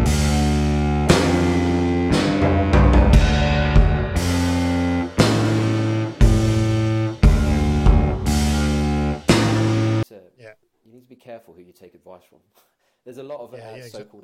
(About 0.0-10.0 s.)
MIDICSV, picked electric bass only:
0, 0, Header, 1, 2, 480
1, 0, Start_track
1, 0, Key_signature, -1, "minor"
1, 0, Tempo, 1025641
1, 1465, Time_signature, 4, 2, 24, 8
1, 4694, End_track
2, 0, Start_track
2, 0, Title_t, "Picked electric bass"
2, 0, Program_c, 0, 34
2, 28, Note_on_c, 0, 38, 88
2, 488, Note_off_c, 0, 38, 0
2, 511, Note_on_c, 0, 41, 102
2, 969, Note_off_c, 0, 41, 0
2, 985, Note_on_c, 0, 43, 87
2, 1261, Note_off_c, 0, 43, 0
2, 1279, Note_on_c, 0, 43, 87
2, 1455, Note_off_c, 0, 43, 0
2, 1466, Note_on_c, 0, 38, 86
2, 1855, Note_off_c, 0, 38, 0
2, 1944, Note_on_c, 0, 41, 92
2, 2334, Note_off_c, 0, 41, 0
2, 2425, Note_on_c, 0, 45, 95
2, 2815, Note_off_c, 0, 45, 0
2, 2906, Note_on_c, 0, 45, 90
2, 3295, Note_off_c, 0, 45, 0
2, 3386, Note_on_c, 0, 38, 87
2, 3775, Note_off_c, 0, 38, 0
2, 3869, Note_on_c, 0, 38, 83
2, 4257, Note_off_c, 0, 38, 0
2, 4348, Note_on_c, 0, 45, 94
2, 4694, Note_off_c, 0, 45, 0
2, 4694, End_track
0, 0, End_of_file